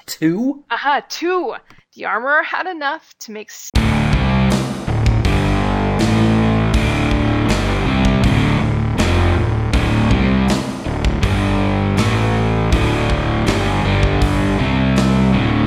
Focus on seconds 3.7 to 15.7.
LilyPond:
<<
  \new Staff \with { instrumentName = "Overdriven electric guitar" } { \clef bass \time 4/4 \key g \major \tempo 4 = 80 <d, a, d>8 <c g c'>8 r8 <d, a,>8 <g, d g>4 <a, e a>4 | <d, a, d>4 <g, d g>8 <c g c'>8 <d, a, d>8 <d, a,>8 <f, c f>8 <d, a,>8 | <d, a, d>8 <c g c'>8 r8 <d, a,>8 <g, d g>4 <a, e a>4 | <d, a, d>4 <g, d g>8 <g, d g>4 <c g c'>4 <d, a, d>8 | }
  \new Staff \with { instrumentName = "Fingered electric bass" } { \clef bass \time 4/4 \key g \major d,,8 c,8 r8 d,,8 g,,4 a,,4 | d,,4 g,,8 c,8 d,,8 d,,8 f,,8 d,,8 | d,,8 c,8 r8 d,,8 g,,4 a,,4 | d,,4 g,,8 g,,4 c,4 d,,8 | }
  \new DrumStaff \with { instrumentName = "Drums" } \drummode { \time 4/4 <hho bd>8 bd8 <hho sn>8. bd16 <hho bd>4 <hho sn>4 | <hho bd>8 bd8 <hho sn>8. bd16 <hho bd>4 <hho sn>4 | <hho bd>8 bd8 <hho sn>8. bd16 <hho bd>4 <hho sn>4 | <hho bd>8 bd8 <hho sn>8. bd16 <hho bd>4 <hho sn>4 | }
>>